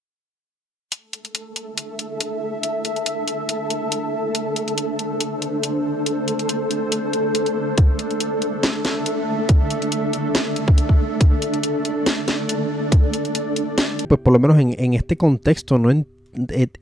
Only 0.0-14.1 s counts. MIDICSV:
0, 0, Header, 1, 4, 480
1, 0, Start_track
1, 0, Tempo, 428571
1, 1030, Time_signature, 4, 2, 24, 8
1, 15736, End_track
2, 0, Start_track
2, 0, Title_t, "Ambient pad"
2, 0, Program_c, 0, 92
2, 1029, Note_on_c, 0, 76, 89
2, 1030, Note_on_c, 0, 62, 77
2, 1030, Note_on_c, 0, 69, 76
2, 4857, Note_off_c, 0, 76, 0
2, 4870, Note_on_c, 0, 72, 89
2, 8697, Note_off_c, 0, 72, 0
2, 8710, Note_on_c, 0, 76, 88
2, 12538, Note_off_c, 0, 76, 0
2, 12550, Note_on_c, 0, 74, 90
2, 15736, Note_off_c, 0, 62, 0
2, 15736, Note_off_c, 0, 69, 0
2, 15736, Note_off_c, 0, 74, 0
2, 15736, End_track
3, 0, Start_track
3, 0, Title_t, "Synth texture"
3, 0, Program_c, 1, 99
3, 1030, Note_on_c, 1, 57, 81
3, 1031, Note_on_c, 1, 69, 82
3, 8708, Note_on_c, 1, 62, 85
3, 8737, Note_off_c, 1, 69, 0
3, 15736, Note_off_c, 1, 57, 0
3, 15736, Note_off_c, 1, 62, 0
3, 15736, End_track
4, 0, Start_track
4, 0, Title_t, "Drums"
4, 1028, Note_on_c, 9, 42, 71
4, 1140, Note_off_c, 9, 42, 0
4, 1268, Note_on_c, 9, 42, 51
4, 1380, Note_off_c, 9, 42, 0
4, 1397, Note_on_c, 9, 42, 35
4, 1508, Note_off_c, 9, 42, 0
4, 1508, Note_on_c, 9, 42, 73
4, 1620, Note_off_c, 9, 42, 0
4, 1748, Note_on_c, 9, 42, 50
4, 1860, Note_off_c, 9, 42, 0
4, 1988, Note_on_c, 9, 42, 75
4, 2100, Note_off_c, 9, 42, 0
4, 2229, Note_on_c, 9, 42, 49
4, 2341, Note_off_c, 9, 42, 0
4, 2469, Note_on_c, 9, 42, 77
4, 2581, Note_off_c, 9, 42, 0
4, 2949, Note_on_c, 9, 42, 73
4, 3061, Note_off_c, 9, 42, 0
4, 3189, Note_on_c, 9, 42, 52
4, 3301, Note_off_c, 9, 42, 0
4, 3319, Note_on_c, 9, 42, 36
4, 3429, Note_off_c, 9, 42, 0
4, 3429, Note_on_c, 9, 42, 75
4, 3541, Note_off_c, 9, 42, 0
4, 3668, Note_on_c, 9, 42, 50
4, 3780, Note_off_c, 9, 42, 0
4, 3908, Note_on_c, 9, 42, 75
4, 4020, Note_off_c, 9, 42, 0
4, 4148, Note_on_c, 9, 42, 51
4, 4260, Note_off_c, 9, 42, 0
4, 4388, Note_on_c, 9, 42, 76
4, 4500, Note_off_c, 9, 42, 0
4, 4869, Note_on_c, 9, 42, 74
4, 4981, Note_off_c, 9, 42, 0
4, 5110, Note_on_c, 9, 42, 49
4, 5222, Note_off_c, 9, 42, 0
4, 5238, Note_on_c, 9, 42, 34
4, 5350, Note_off_c, 9, 42, 0
4, 5350, Note_on_c, 9, 42, 74
4, 5462, Note_off_c, 9, 42, 0
4, 5590, Note_on_c, 9, 42, 50
4, 5702, Note_off_c, 9, 42, 0
4, 5829, Note_on_c, 9, 42, 74
4, 5941, Note_off_c, 9, 42, 0
4, 6070, Note_on_c, 9, 42, 51
4, 6182, Note_off_c, 9, 42, 0
4, 6310, Note_on_c, 9, 42, 74
4, 6422, Note_off_c, 9, 42, 0
4, 6791, Note_on_c, 9, 42, 69
4, 6903, Note_off_c, 9, 42, 0
4, 7031, Note_on_c, 9, 42, 48
4, 7143, Note_off_c, 9, 42, 0
4, 7160, Note_on_c, 9, 42, 35
4, 7271, Note_off_c, 9, 42, 0
4, 7271, Note_on_c, 9, 42, 71
4, 7383, Note_off_c, 9, 42, 0
4, 7511, Note_on_c, 9, 42, 49
4, 7623, Note_off_c, 9, 42, 0
4, 7750, Note_on_c, 9, 42, 73
4, 7862, Note_off_c, 9, 42, 0
4, 7989, Note_on_c, 9, 42, 48
4, 8101, Note_off_c, 9, 42, 0
4, 8229, Note_on_c, 9, 42, 72
4, 8341, Note_off_c, 9, 42, 0
4, 8358, Note_on_c, 9, 42, 35
4, 8470, Note_off_c, 9, 42, 0
4, 8709, Note_on_c, 9, 36, 112
4, 8709, Note_on_c, 9, 42, 69
4, 8821, Note_off_c, 9, 36, 0
4, 8821, Note_off_c, 9, 42, 0
4, 8949, Note_on_c, 9, 42, 48
4, 9061, Note_off_c, 9, 42, 0
4, 9078, Note_on_c, 9, 42, 34
4, 9188, Note_off_c, 9, 42, 0
4, 9188, Note_on_c, 9, 42, 71
4, 9300, Note_off_c, 9, 42, 0
4, 9428, Note_on_c, 9, 42, 47
4, 9540, Note_off_c, 9, 42, 0
4, 9669, Note_on_c, 9, 38, 106
4, 9669, Note_on_c, 9, 42, 70
4, 9781, Note_off_c, 9, 38, 0
4, 9781, Note_off_c, 9, 42, 0
4, 9908, Note_on_c, 9, 38, 57
4, 9908, Note_on_c, 9, 42, 46
4, 10020, Note_off_c, 9, 38, 0
4, 10020, Note_off_c, 9, 42, 0
4, 10148, Note_on_c, 9, 42, 70
4, 10260, Note_off_c, 9, 42, 0
4, 10628, Note_on_c, 9, 42, 68
4, 10629, Note_on_c, 9, 36, 109
4, 10740, Note_off_c, 9, 42, 0
4, 10741, Note_off_c, 9, 36, 0
4, 10869, Note_on_c, 9, 42, 47
4, 10981, Note_off_c, 9, 42, 0
4, 10998, Note_on_c, 9, 42, 33
4, 11109, Note_off_c, 9, 42, 0
4, 11109, Note_on_c, 9, 42, 70
4, 11221, Note_off_c, 9, 42, 0
4, 11349, Note_on_c, 9, 42, 48
4, 11461, Note_off_c, 9, 42, 0
4, 11590, Note_on_c, 9, 38, 104
4, 11590, Note_on_c, 9, 42, 69
4, 11702, Note_off_c, 9, 38, 0
4, 11702, Note_off_c, 9, 42, 0
4, 11830, Note_on_c, 9, 42, 48
4, 11942, Note_off_c, 9, 42, 0
4, 11958, Note_on_c, 9, 36, 97
4, 12070, Note_off_c, 9, 36, 0
4, 12071, Note_on_c, 9, 42, 70
4, 12183, Note_off_c, 9, 42, 0
4, 12199, Note_on_c, 9, 36, 54
4, 12311, Note_off_c, 9, 36, 0
4, 12550, Note_on_c, 9, 36, 107
4, 12552, Note_on_c, 9, 42, 73
4, 12662, Note_off_c, 9, 36, 0
4, 12664, Note_off_c, 9, 42, 0
4, 12791, Note_on_c, 9, 42, 50
4, 12903, Note_off_c, 9, 42, 0
4, 12920, Note_on_c, 9, 42, 35
4, 13030, Note_off_c, 9, 42, 0
4, 13030, Note_on_c, 9, 42, 72
4, 13142, Note_off_c, 9, 42, 0
4, 13272, Note_on_c, 9, 42, 49
4, 13384, Note_off_c, 9, 42, 0
4, 13511, Note_on_c, 9, 38, 103
4, 13511, Note_on_c, 9, 42, 70
4, 13623, Note_off_c, 9, 38, 0
4, 13623, Note_off_c, 9, 42, 0
4, 13751, Note_on_c, 9, 38, 55
4, 13751, Note_on_c, 9, 42, 47
4, 13863, Note_off_c, 9, 38, 0
4, 13863, Note_off_c, 9, 42, 0
4, 13991, Note_on_c, 9, 42, 71
4, 14103, Note_off_c, 9, 42, 0
4, 14470, Note_on_c, 9, 36, 111
4, 14471, Note_on_c, 9, 42, 75
4, 14582, Note_off_c, 9, 36, 0
4, 14583, Note_off_c, 9, 42, 0
4, 14711, Note_on_c, 9, 42, 52
4, 14823, Note_off_c, 9, 42, 0
4, 14840, Note_on_c, 9, 42, 35
4, 14951, Note_off_c, 9, 42, 0
4, 14951, Note_on_c, 9, 42, 75
4, 15063, Note_off_c, 9, 42, 0
4, 15191, Note_on_c, 9, 42, 52
4, 15303, Note_off_c, 9, 42, 0
4, 15430, Note_on_c, 9, 38, 110
4, 15430, Note_on_c, 9, 42, 76
4, 15542, Note_off_c, 9, 38, 0
4, 15542, Note_off_c, 9, 42, 0
4, 15670, Note_on_c, 9, 42, 51
4, 15736, Note_off_c, 9, 42, 0
4, 15736, End_track
0, 0, End_of_file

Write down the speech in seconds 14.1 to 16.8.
pues por lo menos en, este contexto no,